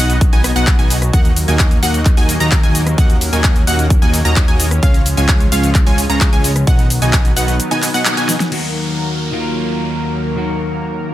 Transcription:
Already playing: analog synth pad F#3 B3 D#4
0.00 analog synth bass B1, supersaw synth B3 D#4 F#4 D#5 F#5, synth pluck F#5
0.10 closed hi-hat, shaker
0.21 kick, closed hi-hat, shaker
0.33 analog synth bass B1, supersaw synth B3 D#4 F#4 D#5 G#5, synth pluck G#5, closed hi-hat, shaker
0.44 cross-stick, open hi-hat, shaker
0.56 analog synth bass B1, supersaw synth B3 D#4 F#4 D#5 F#5, synth pluck F#5, closed hi-hat, shaker
0.67 kick, clap, closed hi-hat, shaker
0.79 analog synth bass B1, supersaw synth B3 D#4 F#4 D#5 G#5, synth pluck G#5, closed hi-hat, shaker
0.90 open hi-hat, shaker
1.02 cross-stick, closed hi-hat, shaker
1.13 analog synth bass D#2, supersaw synth A#3 D#4 F#4 D#5 F#5, analog synth pad A#3 D#4, synth pluck F#5, kick, closed hi-hat, shaker
1.25 closed hi-hat, shaker
1.36 open hi-hat, shaker
1.48 analog synth bass D#2, supersaw synth A#3 D#4 F#4 D#5 G#5, synth pluck G#5, closed hi-hat, shaker
1.59 kick, clap, closed hi-hat, shaker
1.71 closed hi-hat, shaker
1.83 analog synth bass D#2, supersaw synth A#3 D#4 F#4 D#5 F#5, synth pluck F#5, open hi-hat, shaker
1.94 closed hi-hat, shaker
2.05 kick, clap, closed hi-hat, shaker
2.17 analog synth bass D#2, supersaw synth A#3 D#4 F#4 D#5 G#5, synth pluck G#5, open hi-hat, shaker
2.29 open hi-hat, shaker
2.40 analog synth bass D#2, supersaw synth A#3 D#4 F#4 D#5 A#5, synth pluck A#5, closed hi-hat, shaker
2.52 kick, clap, closed hi-hat, shaker
2.63 analog synth bass D#2, supersaw synth A#3 D#4 F#4 D#5 G#5, synth pluck G#5, closed hi-hat, shaker
2.75 open hi-hat, shaker
2.87 cross-stick, closed hi-hat, shaker
2.98 analog synth bass D#2, supersaw synth A#3 D#4 F#4 D#5 F#5, analog synth pad C#4, synth pluck F#5, kick, closed hi-hat, shaker
3.10 closed hi-hat, shaker
3.21 open hi-hat, shaker
3.33 analog synth bass D#2, supersaw synth A#3 D#4 F#4 D#5 G#5, synth pluck G#5, closed hi-hat, shaker
3.44 kick, clap, closed hi-hat, shaker
3.56 closed hi-hat, shaker
3.67 analog synth bass D#2, supersaw synth A#3 D#4 F#4 D#5 F#5, synth pluck F#5, open hi-hat, shaker
3.79 closed hi-hat, shaker
3.90 kick, closed hi-hat, shaker
4.02 analog synth bass D#2, supersaw synth A#3 D#4 F#4 D#5 G#5, synth pluck G#5, closed hi-hat, shaker
4.14 open hi-hat, shaker
4.25 analog synth bass D#2, supersaw synth A#3 D#4 F#4 D#5 A#5, synth pluck A#5, closed hi-hat, shaker
4.36 kick, clap, closed hi-hat, shaker
4.48 analog synth bass D#2, supersaw synth A#3 D#4 F#4 D#5 G#5, synth pluck G#5, closed hi-hat, shaker
4.60 open hi-hat, shaker
4.71 cross-stick, closed hi-hat, shaker
4.83 analog synth bass C#2, analog synth pad F3 G#3, supersaw synth G#3 C#4 F4 C#5 F5, synth pluck F5, kick, closed hi-hat, shaker
4.94 closed hi-hat, shaker
5.06 open hi-hat, shaker
5.17 analog synth bass C#2, supersaw synth G#3 C#4 F4 C#5 G#5, synth pluck G#5, closed hi-hat, shaker
5.29 kick, clap, closed hi-hat, shaker
5.40 closed hi-hat, shaker
5.52 analog synth bass C#2, supersaw synth G#3 C#4 F4 C#5 F5, synth pluck F5, open hi-hat, shaker
5.63 closed hi-hat, shaker
5.75 kick, clap, closed hi-hat, shaker
5.87 analog synth bass C#2, supersaw synth G#3 C#4 F4 C#5 G#5, synth pluck G#5, open hi-hat, shaker
5.98 open hi-hat, shaker
6.10 analog synth bass C#2, supersaw synth G#3 C#4 F4 C#5 A#5, synth pluck A#5, closed hi-hat, shaker
6.21 kick, clap, closed hi-hat, shaker
6.33 analog synth bass C#2, supersaw synth G#3 C#4 F4 C#5 G#5, synth pluck G#5, closed hi-hat, shaker
6.44 open hi-hat, shaker
6.56 cross-stick, closed hi-hat, shaker
6.67 analog synth bass B1, analog synth pad D#3 F#3 B3, supersaw synth B3 D#4 F#4 D#5 F#5, synth pluck F#5, kick, closed hi-hat, shaker
6.79 closed hi-hat, shaker
6.90 open hi-hat, shaker
7.02 analog synth bass B1, supersaw synth B3 D#4 F#4 D#5 G#5, synth pluck G#5, closed hi-hat, shaker
7.13 kick, clap, closed hi-hat, shaker
7.25 closed hi-hat, shaker
7.37 analog synth bass B1, supersaw synth B3 D#4 F#4 D#5 F#5, synth pluck F#5, open hi-hat, shaker
7.48 closed hi-hat, shaker
7.60 closed hi-hat, shaker
7.71 supersaw synth B3 D#4 F#4 D#5 G#5, synth pluck G#5, closed hi-hat, shaker
7.82 clap, open hi-hat, shaker
7.94 supersaw synth B3 D#4 F#4 D#5 F#5, synth pluck F#5, open hi-hat, shaker
8.05 clap, closed hi-hat, shaker
8.17 supersaw synth B3 D#4 F#4 D#5 G#5, synth pluck G#5, closed hi-hat, shaker
8.29 snare, open hi-hat, shaker
8.40 snare, closed hi-hat, shaker
8.51 analog synth pad D#2 D#3 F#3 A#3 A#4, clean electric guitar D#3 F#3 A#3 F#4, crash, downlifter
9.32 clean electric guitar D#3 F#3 A#3 F4
10.35 clean electric guitar D#3 F#3 A#3 F#4

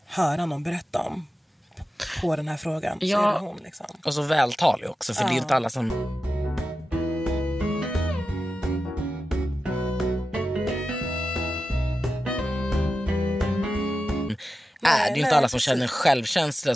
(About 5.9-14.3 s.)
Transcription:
Already playing: hollow-body jazz guitar F#3, fiddle B4
5.90 upright bass B1, steel-string acoustic guitar B2 F#3 A3 D#4 F#4
6.23 upright bass C#2, steel-string acoustic guitar B2 F#3 A3 D#4 F#4, cajon bass, cajon slap
6.44 upright piano B3 D#4 F#4 A4
6.57 upright bass D#2, steel-string acoustic guitar B2 F#3 A3 D#4 F#4, cajon bass, cajon slap
6.79 cajon slap
6.91 upright bass E2, steel-string acoustic guitar E3 B3 D#4 G#4, hollow-body jazz guitar E3, upright piano B3 D#4 E4 G#4, fiddle B4, cajon bass, cajon slap
7.26 upright bass C#2, steel-string acoustic guitar E3 B3 D#4 G#4, cajon bass, cajon slap
7.59 upright bass D#2, steel-string acoustic guitar E3 B3 D#4 G#4, hollow-body jazz guitar G#3, fiddle C#5, cajon bass, cajon slap
7.82 hollow-body jazz guitar B3, fiddle D#5
7.94 upright bass E2, steel-string acoustic guitar E3 B3 D#4 G#4, cajon bass, cajon slap
8.17 hollow-body jazz guitar F#3, fiddle A#4
8.28 upright bass F#2, steel-string acoustic guitar C#3 E3 A#3 C#4 F#4, cajon bass, cajon slap
8.62 upright bass E2, steel-string acoustic guitar C#3 E3 A#3 C#4 F#4, cajon bass, cajon slap
8.84 upright piano C#4 E4 F#4 A#4, cajon slap
8.97 upright bass D#2, steel-string acoustic guitar C#3 E3 A#3 C#4 F#4, cajon bass, cajon slap
9.31 upright bass C#2, steel-string acoustic guitar C#3 E3 A#3 C#4 F#4, cajon bass, cajon slap
9.52 cajon slap
9.65 upright bass B1, steel-string acoustic guitar B2 F#3 A3 D#4 F#4, hollow-body jazz guitar F#3, upright piano B3 D#4 F#4 A4, fiddle B4, cajon bass, cajon slap
9.99 steel-string acoustic guitar B2 F#3 A3 D#4 F#4, upright piano B3 D#4 F#4 A4, cajon bass, cajon slap
10.33 upright bass F#1, steel-string acoustic guitar B2 F#3 A3 D#4 F#4, hollow-body jazz guitar A3, fiddle C#5, cajon bass, cajon slap
10.55 hollow-body jazz guitar G#3, fiddle B4, cajon slap
10.67 steel-string acoustic guitar B2 F#3 A3 D#4 F#4, hollow-body jazz guitar B3, fiddle D#5, cajon bass, cajon slap
10.89 hollow-body jazz guitar B3, fiddle E5, cajon slap
11.01 upright bass E2, steel-string acoustic guitar E3 B3 D#4 G#4, cajon bass, cajon slap
11.35 steel-string acoustic guitar E3 B3 D#4 G#4, upright piano B3 D#4 E4 G#4, cajon bass, cajon slap
11.58 cajon slap
11.70 upright bass B1, steel-string acoustic guitar E3 B3 D#4 G#4, cajon bass, cajon slap
12.04 steel-string acoustic guitar E3 B3 D#4 G#4, cajon bass, cajon slap
12.25 upright piano B3 C4 E4 F#4, hollow-body jazz guitar B3, fiddle D#5, cajon slap
12.38 upright bass C2, steel-string acoustic guitar C3 G3 B3 E4 G4, hollow-body jazz guitar G3, fiddle C5, cajon bass, cajon slap
12.72 upright bass D2, steel-string acoustic guitar C3 G3 B3 E4 G4, upright piano G3 B3 C4 E4 G4, cajon bass, cajon slap
12.94 muted upright bass stroke
13.06 upright bass E2, steel-string acoustic guitar C3 G3 B3 E4 G4, hollow-body jazz guitar G3, fiddle B4, cajon bass, cajon slap
13.40 upright bass F#2, steel-string acoustic guitar C3 G3 B3 E4 G4, hollow-body jazz guitar G3, fiddle C5, cajon bass, cajon slap
13.62 upright piano G#3 B3 C#4 F4 G#4, hollow-body jazz guitar G#3, fiddle C#5, muted upright bass stroke, cajon slap
13.74 upright bass F2, steel-string acoustic guitar C#3 G#3 B3 F4 G#4, cajon bass, cajon slap
14.08 upright bass D#2, steel-string acoustic guitar C#3 G#3 B3 F4 G#4, cajon bass, cajon slap

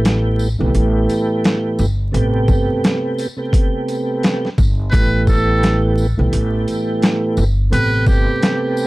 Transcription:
Already playing: upright bass A1, tonewheel organ A2 E3 A3 B3 G4
0.05 snare, closed hi-hat
0.39 tambourine
0.59 upright bass B1, tonewheel organ A2 E3 A3 B3 G4
0.75 upright bass A1, closed hi-hat
1.09 closed hi-hat, tambourine
1.44 snare, closed hi-hat
1.79 upright bass G1, tambourine
2.12 upright bass A1, tonewheel organ C3 A3 B3 G4, closed hi-hat
2.48 upright bass G1, kick, tambourine
2.84 snare, closed hi-hat
3.18 closed hi-hat, tambourine
3.37 tonewheel organ C3 A3 B3 G4
3.53 kick, closed hi-hat
3.88 closed hi-hat, tambourine
4.23 snare, closed hi-hat
4.45 snare
4.58 upright bass G1, kick, tambourine
4.91 upright bass A1, tonewheel organ A2 E3 A3 B3 G4, muted trumpet B4, kick, closed hi-hat
5.27 muted trumpet A4, kick, tambourine
5.63 snare, closed hi-hat
5.98 tambourine
6.17 upright bass B1, tonewheel organ A2 E3 A3 B3 G4
6.33 upright bass A1, closed hi-hat
6.68 closed hi-hat, tambourine
7.02 snare, closed hi-hat
7.37 upright bass G1, tambourine
7.70 upright bass A1, tonewheel organ C3 A3 B3 G4, muted trumpet B4, closed hi-hat
8.06 upright bass G1, muted trumpet G4, kick, tambourine
8.42 snare, closed hi-hat
8.77 tambourine

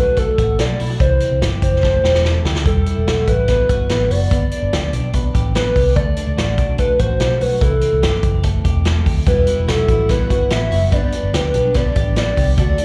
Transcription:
Already playing: picked electric bass B1, clean electric guitar A3 D4 F#4, soft synth lead B4
0.17 clean electric guitar A3, soft synth lead A4, kick, closed hi-hat
0.38 picked electric bass A1, clean electric guitar F#4, kick, closed hi-hat
0.59 picked electric bass B1, clean electric guitar A3, soft synth lead D5, snare, closed hi-hat
0.80 picked electric bass B1, clean electric guitar E4, open hi-hat
0.90 clean electric guitar F#4
1.00 picked electric bass C2, clean electric guitar E3, soft synth lead C5, kick, closed hi-hat
1.20 clean electric guitar C4, closed hi-hat
1.31 picked electric bass C2
1.42 picked electric bass G1, clean electric guitar G4, snare, closed hi-hat
1.62 picked electric bass F#1, clean electric guitar C4, soft synth lead C5, kick, closed hi-hat
1.83 clean electric guitar A3, kick, snare
2.04 picked electric bass E1, clean electric guitar G4, snare
2.15 snare
2.24 clean electric guitar A3, snare
2.45 picked electric bass D2, clean electric guitar G4, snare
2.56 snare
2.66 picked electric bass E1, clean electric guitar G3, soft synth lead A4, kick, closed hi-hat
2.86 clean electric guitar E4, closed hi-hat
2.97 picked electric bass E1
3.07 picked electric bass B1, clean electric guitar F#4, snare, closed hi-hat
3.27 picked electric bass A1, clean electric guitar E4, soft synth lead B4, kick, closed hi-hat
3.48 clean electric guitar B3, soft synth lead B4, kick, snare, closed hi-hat
3.69 picked electric bass G1, clean electric guitar F#4, kick, closed hi-hat
3.89 picked electric bass A1, clean electric guitar B3, snare, closed hi-hat
4.10 picked electric bass F#1, clean electric guitar F#4, soft synth lead D5, open hi-hat
4.31 picked electric bass G1, clean electric guitar B3, kick, closed hi-hat
4.51 clean electric guitar D4, closed hi-hat
4.63 picked electric bass G1
4.73 picked electric bass D2, clean electric guitar G4, snare, closed hi-hat
4.93 picked electric bass B1, clean electric guitar D4, closed hi-hat
5.13 clean electric guitar B3, kick, closed hi-hat
5.34 picked electric bass A1, clean electric guitar G4, kick, closed hi-hat
5.55 clean electric guitar B3, soft synth lead B4, snare, closed hi-hat
5.76 picked electric bass C2, clean electric guitar G4, kick, open hi-hat
5.96 picked electric bass D2, clean electric guitar A3, soft synth lead D5, kick, closed hi-hat
6.17 clean electric guitar D4, soft synth lead D5, closed hi-hat
6.27 picked electric bass D2
6.37 picked electric bass A1, clean electric guitar F#4, snare, closed hi-hat
6.58 picked electric bass B1, clean electric guitar D4, kick, closed hi-hat
6.78 clean electric guitar A3, soft synth lead B4, kick, closed hi-hat
6.99 picked electric bass A1, clean electric guitar F#4, soft synth lead C5, kick, closed hi-hat
7.20 picked electric bass B1, clean electric guitar A3, snare, closed hi-hat
7.41 picked electric bass B1, clean electric guitar F#4, soft synth lead B4, open hi-hat
7.61 picked electric bass C2, clean electric guitar E3, soft synth lead A4, kick, closed hi-hat
7.81 clean electric guitar C4, closed hi-hat
7.93 picked electric bass C2
8.03 picked electric bass G1, clean electric guitar G4, snare, closed hi-hat
8.23 picked electric bass F#1, clean electric guitar C4, kick, closed hi-hat
8.43 clean electric guitar A3, kick, closed hi-hat
8.64 picked electric bass E1, clean electric guitar G4, kick, closed hi-hat
8.85 clean electric guitar A3, snare, closed hi-hat
9.06 picked electric bass D2, clean electric guitar G4, kick, open hi-hat
9.26 picked electric bass E1, twelve-string acoustic guitar E2 B2 G3 B3 E4 F#4, clean electric guitar G3, soft synth lead B4, kick, closed hi-hat
9.46 twelve-string acoustic guitar G3 B3 E4 F#4, clean electric guitar E4, closed hi-hat
9.58 picked electric bass E1
9.67 picked electric bass B1, twelve-string acoustic guitar G3 B3 E4 F#4, clean electric guitar F#4, soft synth lead A4, snare, closed hi-hat
9.88 picked electric bass A1, twelve-string acoustic guitar G3 B3 E4 F#4, clean electric guitar E4, kick, closed hi-hat
10.09 twelve-string acoustic guitar E2 B2 G3 B3 E4 F#4, clean electric guitar B3, soft synth lead B4, kick, snare, closed hi-hat
10.29 picked electric bass G1, twelve-string acoustic guitar G3 B3 E4 F#4, clean electric guitar F#4, kick, closed hi-hat
10.50 picked electric bass A1, twelve-string acoustic guitar G3 B3 E4 F#4, clean electric guitar B3, soft synth lead E5, snare, closed hi-hat
10.71 picked electric bass F#1, twelve-string acoustic guitar G3 B3 E4 F#4, clean electric guitar F#4, open hi-hat
10.92 picked electric bass G1, twelve-string acoustic guitar G2 D3 G3 B3 D4 G4, clean electric guitar B3, soft synth lead D5, kick, closed hi-hat
11.12 twelve-string acoustic guitar G3 B3 D4 G4, clean electric guitar D4, closed hi-hat
11.23 picked electric bass G1
11.33 picked electric bass D2, twelve-string acoustic guitar G3 B3 D4 G4, clean electric guitar G4, soft synth lead B4, snare, closed hi-hat
11.54 picked electric bass B1, twelve-string acoustic guitar G3 B3 D4 G4, clean electric guitar D4, closed hi-hat
11.74 twelve-string acoustic guitar G2 D3 G3 B3 D4 G4, clean electric guitar B3, soft synth lead D5, kick, snare, closed hi-hat
11.95 picked electric bass A1, twelve-string acoustic guitar G3 B3 D4 G4, clean electric guitar G4, kick, closed hi-hat
12.15 twelve-string acoustic guitar G3 B3 D4 G4, clean electric guitar B3, soft synth lead D5, snare, closed hi-hat
12.36 picked electric bass C2, twelve-string acoustic guitar G3 B3 D4 G4, clean electric guitar G4, kick, open hi-hat
12.57 picked electric bass D2, twelve-string acoustic guitar D3 F#3 A3 D4 F#4, clean electric guitar A3, soft synth lead D5, kick, closed hi-hat
12.78 twelve-string acoustic guitar A3 D4 F#4, clean electric guitar D4, closed hi-hat

